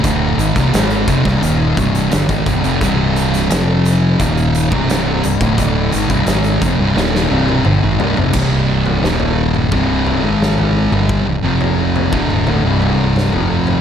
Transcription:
<<
  \new Staff \with { instrumentName = "Distorted electric guitar" } { \clef bass \time 4/4 \key c \minor \tempo 4 = 87 <d, a, d>8 <aes, ees>16 <c, g,>16 <aes, ees aes>8 <f, c>16 <c, g,>16 <ees, bes, ees>8 <c, g, c>8 <g, d>16 <aes, ees>16 <c, g,>16 <f, c>16 | <c, g, c>4 <f, c f>4 <ees, bes, ees>8. <c, g, c>8. <c, g,>16 <d, a,>16 | <d, a, d>8 <aes, ees>16 <c, g,>16 <aes, ees aes>8 <f, c>16 <c, g,>16 <ees, bes, ees>8 <c, g, c>8 <g, d>16 <aes, ees>16 <c, g,>16 <f, c>16 | <c, g, c>4 <ees, bes, ees>4 <c, g, c>8. <aes, ees aes>4 <g, d g>16~ |
<g, d g>16 <c, g,>16 <f, c f>4 <d, a, d>8. <c, g, c>4 <f, c f>8. | }
  \new Staff \with { instrumentName = "Distorted electric guitar" } { \clef bass \time 4/4 \key c \minor <d, a, d>8 <aes, ees>16 <c, g,>16 <aes, ees aes>8 <f, c>16 <c, g,>16 <ees, bes, ees>8 <c, g, c>8 <g, d>16 <aes, ees>16 <c, g,>16 <f, c>16 | <c, g, c>4 <f, c f>4 <ees, bes, ees>8. <c, g, c>8. <c, g,>16 <d, a,>16 | <d, a, d>8 <aes, ees>16 <c, g,>16 <aes, ees aes>8 <f, c>16 <c, g,>16 <ees, bes, ees>8 <c, g, c>8 <g, d>16 <aes, ees>16 <c, g,>16 <f, c>16 | <c, g, c>4 <ees, bes, ees>4 <c, g, c>8. <aes, ees aes>4 <g, d g>16~ |
<g, d g>16 <c, g,>16 <f, c f>4 <d, a, d>8. <c, g, c>4 <f, c f>8. | }
  \new Staff \with { instrumentName = "Fingered electric bass" } { \clef bass \time 4/4 \key c \minor d,,8 aes,,16 c,,16 aes,,8 f,,16 c,,16 ees,,8 c,,8 g,,16 aes,,16 c,,16 f,,16 | c,,4 f,,4 ees,,8. c,,8. c,,16 d,,16 | d,,8 aes,,16 c,,16 aes,,8 f,,16 c,,16 ees,,8 c,,8 g,,16 aes,,16 c,,16 f,,16 | c,,4 ees,,4 c,,8. aes,,4 g,,16~ |
g,,16 c,,16 f,,4 d,,8. c,,4 f,,8. | }
  \new DrumStaff \with { instrumentName = "Drums" } \drummode { \time 4/4 <hh bd>8 hh16 <hh bd sn>16 <hh sn>16 hh16 <hh bd>16 <bd sn>16 hh8 <hh bd>16 hh16 <hh sn>16 <hh bd>16 <hh bd>16 hh16 | <hh bd>8 hh16 <hh sn>16 <hh sn>8 hh8 <hh bd>16 hh16 hh16 bd16 <hh sn>8 hh16 <hh bd>16 | <hh bd>8 hh16 <hh bd>16 <hh sn>16 hh16 <hh bd>8 sn16 sn8 tommh16 toml8 tomfh16 tomfh16 | <cymc bd tomfh>8. tomfh16 sn16 tomfh8 toml16 <bd tomfh>8 tomfh8 sn16 tomfh8 toml16 |
<bd tomfh>8. tomfh16 r16 tomfh16 bd16 toml16 <tomfh toml>8 tomfh8 <sn toml>16 tomfh8 toml16 | }
>>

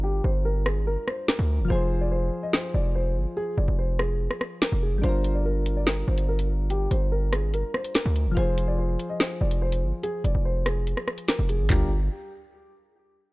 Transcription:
<<
  \new Staff \with { instrumentName = "Grand piano" } { \time 4/4 \key g \phrygian \tempo 4 = 144 g'8 c''8 bes'8 aes'8 bes'8 c''8 bes'4 | c''8. d''16 c''8. ees''16 c''8 d''8 c''8 r8 | aes'8 d''8 c''8 aes'4. bes'8 aes'8 | c''8. d''16 bes'8. d''16 bes'8 c''8 bes'8 r8 |
g'8 c''8 bes'8 aes'8 bes'8 c''8 bes'4 | c''8. d''16 c''8. ees''16 c''8 d''8 c''8 r8 | aes'8 d''8 c''8 aes'4. bes'8 aes'8 | g'8 r2. r8 | }
  \new Staff \with { instrumentName = "Synth keys" } { \time 4/4 \key g \phrygian <g d' f' bes'>1 | <f f' aes' c''>1~ | <f f' aes' c''>1 | <g d' f' bes'>1~ |
<g d' f' bes'>1 | <f f' aes' c''>1~ | <f f' aes' c''>1 | <g d' f' bes'>8 r2. r8 | }
  \new Staff \with { instrumentName = "808-style bass" } { \clef bass \time 4/4 \key g \phrygian g,,8 g,,4~ g,,16 aes,,16 g,,16 r4 d,8 f,,16 | f,,4. r4 f,,4 g,,16 r16 | r8 f,,16 f,,4. r4 f,,8 aes,,16 | g,,2~ g,,8 g,,4.~ |
g,,8 g,,4~ g,,16 aes,,16 g,,16 r4 d,8 f,,16 | f,,4. r4 f,,4 g,,16 r16 | r8 f,,16 f,,4. r4 f,,8 aes,,16 | g,,4 r2. | }
  \new DrumStaff \with { instrumentName = "Drums" } \drummode { \time 4/4 r4 r8 ss8 r8 ss8 sn4 | r4 r4 sn4 r4 | r4 r8 ss8 r16 ss16 ss8 sn4 | hh8 hh8 r8 hh8 <hh sn>8. hh16 r16 hh8. |
hh8 hh8 r8 <hh ss>8 hh8 ss16 hh16 <hh sn>8 hh8 | hh8 hh8 r8 hh8 <hh sn>8. hh16 r16 hh8. | hh8 hh8 r8 <hh ss>8 hh16 ss16 ss16 hh16 <hh sn>8 hh8 | <hc bd tomfh>4 r4 r4 r4 | }
>>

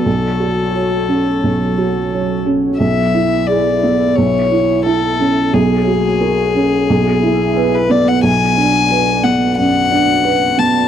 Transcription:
<<
  \new Staff \with { instrumentName = "Violin" } { \time 4/4 \key b \dorian \tempo 4 = 88 a'2.~ a'8 r8 | e''4 d''4 cis''4 a'4 | gis'2.~ gis'16 b'16 d''16 fis''16 | gis''4. fis''8 fis''4. a''8 | }
  \new Staff \with { instrumentName = "Ambient pad" } { \time 4/4 \key b \dorian << { <fis' cis''>1 | <e' e''>1 | <fis' cis''>2 <e' e''>2 | <fis' d''>1 | } \\ { fis1 | b1 | ais2 b2~ | b1 | } >> }
  \new Staff \with { instrumentName = "Felt piano" } { \time 4/4 \key b \dorian b,,8 fis'8 cis''8 cis'8 b,,8 fis'8 cis''8 cis'8 | b,,8 e'8 gis'8 b8 b,,8 e'8 e'8 cis'8 | b,,8 fis'8 ais'8 cis'8 b,,8 e'8 b'8 b8 | b,,8 d'8 b'8 b8 fis,8 d'8 b'8 b8 | }
>>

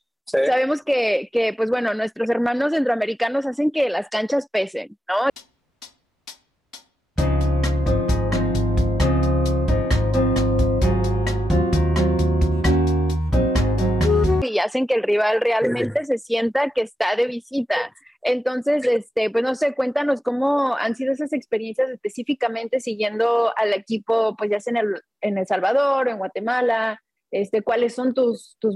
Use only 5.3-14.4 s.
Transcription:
<<
  \new Staff \with { instrumentName = "Alto flute" } { \time 4/4 \key des \major \tempo 4 = 132 r1 | r1 | r1 | r1 |
r2. aes'8 ges'8 | }
  \new Staff \with { instrumentName = "Nylon-string guitar" } { \time 4/4 \key des \major << { r1 | <f c' ees'>4. <f c' ees'>4 <f c' ees'>4. | <f c' ees'>4. <f c' ees'>4 <f c' ees'>4. | <ges c' f'>4. <ges c' f'>4 <ges c' f'>4. |
<bes des' ges'>4 r8 <ges c' ees'>4 <ges c' ees'>4. | } \\ { r1 | des2 aes,2 | des2 aes,2 | aes,2 ees2 |
ees2 aes,2 | } >> }
  \new Staff \with { instrumentName = "Fingered electric bass" } { \clef bass \time 4/4 \key des \major r1 | des,4. aes,,16 r16 aes,,4 aes,,4 | des,4. aes,,16 r16 aes,,4 aes,,4 | aes,,4. ees,16 r16 ees,4 ees,4 |
ees,4. bes,,16 r16 aes,,4 ees,4 | }
  \new DrumStaff \with { instrumentName = "Drums" } \drummode { \time 4/4 hh4 hh4 hh4 hh4 | <hh bd>8 hh8 <hh ss>8 <hh bd>8 <hh bd>8 <hh ss>8 hh8 <hh bd>8 | <hh bd ss>8 hh8 hh8 <hh bd>8 <hh bd ss>8 hh8 <hh ss>8 <hh bd>8 | <hh bd>8 hh8 <hh ss>8 <hh bd>8 <hh bd>8 <hh ss>8 hh8 <hh bd>8 |
<hh bd ss>8 hh8 hh8 <hh bd>8 <hh bd ss>8 hh8 <hh ss>8 <hh bd>8 | }
>>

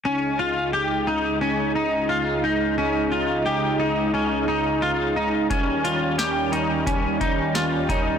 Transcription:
<<
  \new Staff \with { instrumentName = "Clean electric guitar" } { \time 4/4 \key des \lydian \tempo 4 = 88 des'8 f'8 g'8 ees'8 des'8 ees'8 f'8 ees'8 | des'8 f'8 g'8 ees'8 des'8 ees'8 f'8 ees'8 | des'8 f'8 g'8 ees'8 des'8 ees'8 f'8 ees'8 | }
  \new Staff \with { instrumentName = "Analog synth pad" } { \clef bass \time 4/4 \key des \lydian <des, des aes ees'>1~ | <des, des aes ees'>1 | <ees, ees g des'>1 | }
  \new DrumStaff \with { instrumentName = "Drums" } \drummode { \time 4/4 r4 r4 r4 r4 | r4 r4 r4 r4 | <hh bd>8 hh8 <hh sn>8 hh8 <hh bd>8 <hh bd>8 <hh sn>8 <hh bd>8 | }
>>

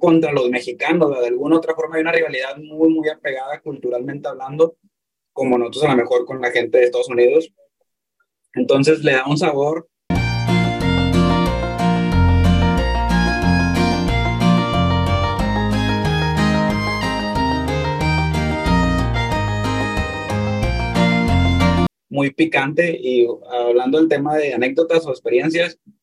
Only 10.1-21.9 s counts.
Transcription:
<<
  \new Staff \with { instrumentName = "Fiddle" } { \time 4/4 \key bes \mixolydian \tempo 4 = 183 g''4 f''4 f''4 d''4 | c''4 bes'2 d''4 | bes''4 aes''4 aes''4 g''4 | f''4 d''2 d''4 |
bes''4 aes''4 aes''4 ees''4 | c'''4 bes''4 bes''4 c''4 | g''4 f''4 ees''4 r8 f''8 | ees''2. c''4 |
g''4 f''4 f''4 d''4 | }
  \new Staff \with { instrumentName = "Mandolin" } { \time 4/4 \key bes \mixolydian r1 | r1 | r1 | r1 |
r1 | r1 | r1 | r1 |
r4 <bes f' d'' bes''>8 r4. <bes f' d'' bes''>8 r8 | }
  \new Staff \with { instrumentName = "Five-string banjo" } { \time 4/4 \key bes \mixolydian d'4 bes8 d'8 bes'8 d'8 f'8 bes'8 | d'8 f'8 bes8 d'8 bes'8 d'8 f'8 bes'8 | f8 bes8 bes'8 f'8 bes8 f'8 bes'8 d'8 | bes8 f'8 bes8 bes'8 f'8 bes'8 f'8 bes'8 |
c'8 aes'8 c'8 bes'8 aes'8 bes'8 aes'8 bes'8 | ees'8 aes'8 c'8 ees'8 bes'8 ees'8 aes'8 bes'8 | ees'8 g'8 bes8 ees'8 bes'8 ees'8 g'8 bes'8 | ees'8 aes'8 bes'8 aes'8 c'8 ees'8 aes'8 c'8 |
f8 bes8 bes'8 f'8 bes8 f'8 bes'8 d'8 | }
  \new Staff \with { instrumentName = "Steel-string acoustic guitar" } { \time 4/4 \key bes \mixolydian << { r4 <f bes d' f'>8 <d' f'>8 r4 <f bes d' f'>8 <d' f'>8 | r4 <f bes d' f'>4 r4 <f bes d' f'>4 | r4 <f bes d' f'>8 <d' f'>8 r4 <f bes d' f'>8 <d' f'>8 | r4 <f bes d' f'>8 <d' f'>8 r2 |
r4 <aes c' ees' aes'>8 <ees' aes'>8 r4 <aes c' ees' aes'>4 | r4 <aes c' ees' aes'>8 <ees' aes'>8 r2 | r4 <ees bes ees' g'>8 <ees' g'>8 r2 | r4 <aes c' ees' aes'>8 <ees' aes'>8 r2 |
r4 <f bes d' f'>4 r4 <f bes d' f'>8 <d' f'>8 | } \\ { bes,2 f,2 | bes,2 f,2 | r2 f,2 | bes,2 f,4 g,4 |
aes,2 ees2 | aes,2 c4 d4 | ees2 f,4 bes,4 | aes,2 g,4 aes,4 |
bes,2 f,2 | } >> }
  \new Staff \with { instrumentName = "Upright bass" } { \clef bass \time 4/4 \key bes \mixolydian bes,,2 f,,2 | bes,,2 f,,2 | bes,,2 f,,2 | bes,,2 f,,2 |
aes,,2 ees,2 | aes,,2 ees,2 | ees,2 bes,,2 | aes,,2 ees,2 |
bes,,2 f,,2 | }
>>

